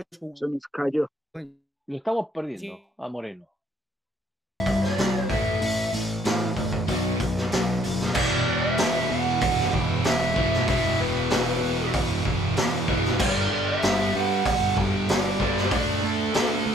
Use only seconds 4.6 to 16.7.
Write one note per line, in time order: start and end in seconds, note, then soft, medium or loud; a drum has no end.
4.60 4.82 C2 medium
4.60 4.83 E5 medium
4.66 4.95 C3 medium
4.66 4.95 G3 medium
4.66 kick medium
4.66 open hi-hat soft
4.83 5.30 D5 medium
4.83 snare soft
4.98 5.22 C2 medium
4.98 5.27 C3 medium
4.98 5.27 G3 medium
4.98 snare loud
4.98 open hi-hat medium
5.29 5.54 A1 medium
5.29 5.60 A2 medium
5.29 5.60 E3 medium
5.29 5.60 A3 medium
5.29 5.90 E5 medium
5.29 kick loud
5.29 open hi-hat medium
5.61 5.85 A1 medium
5.61 5.90 A2 medium
5.61 5.90 E3 medium
5.61 open hi-hat medium
5.93 6.17 A1 medium
5.93 6.22 A2 medium
5.93 6.22 E3 medium
5.93 open hi-hat soft
6.24 6.53 A2 medium
6.24 6.49 A2 medium
6.24 6.54 E3 medium
6.24 snare loud
6.24 open hi-hat medium
6.56 6.80 A1 medium
6.56 6.85 A2 medium
6.56 6.86 E3 medium
6.56 kick medium
6.56 open hi-hat medium
6.73 kick medium
6.87 7.12 B1 medium
6.87 7.18 B2 medium
6.87 7.18 F#3 medium
6.87 7.18 B3 medium
6.87 kick medium
6.87 open hi-hat medium
7.20 7.44 B1 medium
7.20 7.49 B2 medium
7.20 7.49 F#3 medium
7.20 kick medium
7.20 open hi-hat medium
7.37 snare soft
7.52 7.76 B1 medium
7.52 7.81 B2 medium
7.52 7.81 F#3 medium
7.52 snare loud
7.52 open hi-hat medium
7.84 8.09 F#1 medium
7.84 8.12 B2 medium
7.84 8.13 F#3 medium
7.84 open hi-hat medium
8.01 snare soft
8.14 8.42 E1 medium
8.14 10.34 E2 loud
8.14 10.35 B2 medium
8.14 10.35 E3 loud
8.14 8.62 D5 medium
8.14 kick loud
8.14 crash loud
8.48 8.74 E1 medium
8.62 9.06 E5 medium
8.78 9.06 E1 loud
8.78 snare loud
8.78 open hi-hat medium
9.11 9.37 E2 medium
9.11 9.69 F#5 loud
9.41 9.69 E1 medium
9.41 kick loud
9.41 open hi-hat medium
9.58 snare soft
9.73 10.00 E1 medium
9.73 10.06 G5 loud
9.73 kick medium
10.04 10.32 E1 loud
10.04 10.67 E5 medium
10.04 snare loud
10.04 open hi-hat medium
10.36 10.63 E1 medium
10.36 10.67 E2 medium
10.36 10.67 B2 medium
10.36 10.66 E3 medium
10.36 kick medium
10.53 snare soft
10.68 10.95 E1 medium
10.68 12.86 E2 medium
10.68 12.87 B2 loud
10.68 12.86 E3 loud
10.68 11.01 E5 medium
10.68 kick loud
10.68 open hi-hat medium
11.00 11.26 E1 medium
11.00 11.90 B4 medium
11.30 11.58 E1 loud
11.30 snare loud
11.30 open hi-hat medium
11.63 11.90 E1 medium
11.94 12.21 E1 medium
11.94 kick loud
11.94 open hi-hat medium
12.25 12.52 E1 loud
12.25 kick medium
12.57 12.83 E2 medium
12.57 snare loud
12.57 open hi-hat medium
12.87 13.15 E1 medium
12.87 13.19 E2 medium
12.87 13.18 B2 medium
12.87 13.17 E3 medium
12.87 kick medium
13.05 snare soft
13.19 13.46 G1 loud
13.19 15.38 G2 loud
13.19 15.39 D3 loud
13.19 15.38 G3 loud
13.19 13.69 D5 medium
13.19 kick loud
13.19 crash loud
13.51 13.78 G1 medium
13.69 14.16 E5 medium
13.82 14.10 G1 loud
13.82 snare loud
13.82 open hi-hat medium
14.15 14.41 G2 medium
14.15 14.74 F#5 medium
14.45 14.72 G1 medium
14.45 kick loud
14.45 open hi-hat medium
14.77 15.04 G1 medium
14.77 15.11 G5 loud
14.77 kick medium
15.09 15.36 G1 loud
15.09 15.64 D5 medium
15.09 snare loud
15.09 open hi-hat medium
15.39 15.67 G1 medium
15.39 15.71 G2 medium
15.39 15.69 D3 medium
15.39 15.69 G3 medium
15.39 kick medium
15.57 snare soft
15.64 15.72 C5 medium
15.71 15.98 D2 medium
15.71 16.74 D3 medium
15.71 16.74 A3 loud
15.71 16.74 D4 loud
15.71 16.05 D5 loud
15.71 kick loud
15.71 open hi-hat medium
16.03 16.30 D2 medium
16.03 16.74 A4 medium
16.34 16.62 D2 loud
16.34 snare loud
16.34 open hi-hat medium
16.66 16.74 D2 medium